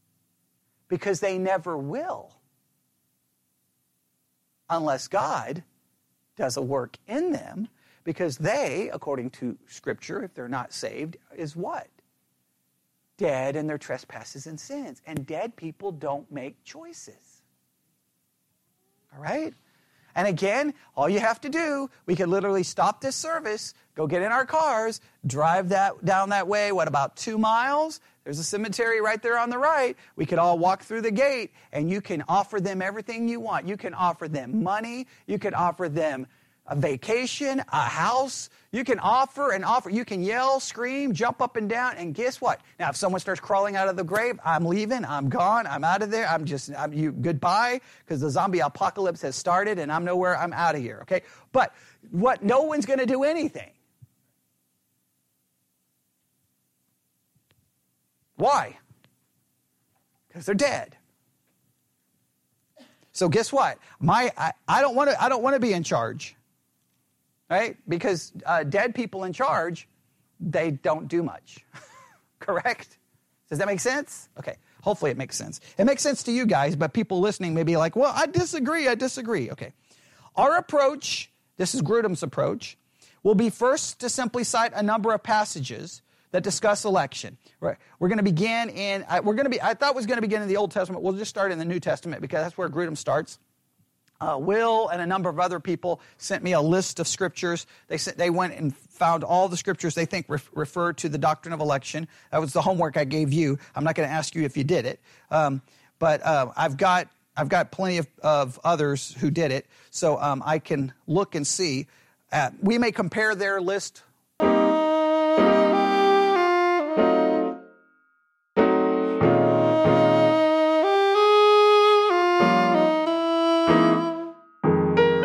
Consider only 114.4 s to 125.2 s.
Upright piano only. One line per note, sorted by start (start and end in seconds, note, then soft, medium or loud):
114.42 114.66 G3 medium
114.42 114.67 A#3 medium
114.42 114.67 C4 medium
114.42 114.67 D#4 medium
114.42 114.68 G4 medium
115.37 116.29 G3 medium
115.37 116.29 A#3 medium
115.37 116.29 C4 medium
115.37 116.29 D#4 medium
115.37 115.47 F4 medium
115.46 116.33 G4 medium
116.96 117.45 F#3 medium
116.96 117.45 A3 medium
116.96 117.45 C4 medium
116.96 117.45 D#4 medium
116.96 117.46 F4 medium
118.57 119.48 F#3 medium
118.57 119.48 A3 medium
118.57 119.21 C4 medium
118.57 119.49 D#4 medium
118.57 119.49 F#4 medium
119.21 119.68 A#2 medium
119.21 119.69 D#3 medium
119.21 119.69 G#3 medium
119.21 119.69 C4 medium
119.21 119.69 C#4 medium
119.21 119.70 F4 medium
119.84 120.24 A#2 medium
119.84 120.25 D#3 medium
119.84 120.25 G#3 medium
119.84 120.25 C4 medium
119.84 120.25 C#4 medium
119.84 120.26 F4 medium
122.40 122.80 F3 medium
122.40 122.80 G3 medium
122.40 122.80 A#3 medium
122.40 122.81 C#4 medium
122.40 122.81 F4 medium
123.67 123.92 E3 medium
123.67 123.92 G#3 medium
123.67 123.93 A#3 medium
123.67 123.93 C4 medium
123.67 123.93 D#4 medium
124.64 125.24 F2 soft
124.64 125.24 D#3 soft
124.64 125.24 G#3 medium
124.97 125.24 A#4 medium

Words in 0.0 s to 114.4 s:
Because they never will. Unless God does a work in them. Because they, according to Scripture, if they're not saved, is what? dead in their trespasses and sins. And dead people don't make choices. All right? And again, all you have to do, we could literally stop this service, go get in our cars, drive that down that way, what about two miles? There's a cemetery right there on the right. We could all walk through the gate and you can offer them everything you want. You can offer them money. You can offer them a vacation, a house. You can offer and offer. You can yell, scream, jump up and down, and guess what? Now, if someone starts crawling out of the grave, I'm leaving. I'm gone. I'm out of there. I'm just I'm, you goodbye because the zombie apocalypse has started, and I'm nowhere. I'm out of here. Okay, but what? No one's going to do anything. Why? Because they're dead. So guess what? My I, I don't want to I don't want to be in charge right? Because uh, dead people in charge, they don't do much. Correct? Does that make sense? Okay. Hopefully it makes sense. It makes sense to you guys, but people listening may be like, well, I disagree. I disagree. Okay. Our approach this is Grudem's approach, will be first to simply cite a number of passages that discuss election. Right. We're going to begin in, we're going to be, I thought was going to begin in the Old Testament. We'll just start in the New Testament because that's where Grudem starts. Uh, Will and a number of other people sent me a list of scriptures. They sent, they went and found all the scriptures they think ref, refer to the doctrine of election. That was the homework I gave you. I'm not going to ask you if you did it, um, but uh, I've got I've got plenty of, of others who did it, so um, I can look and see. At, we may compare their list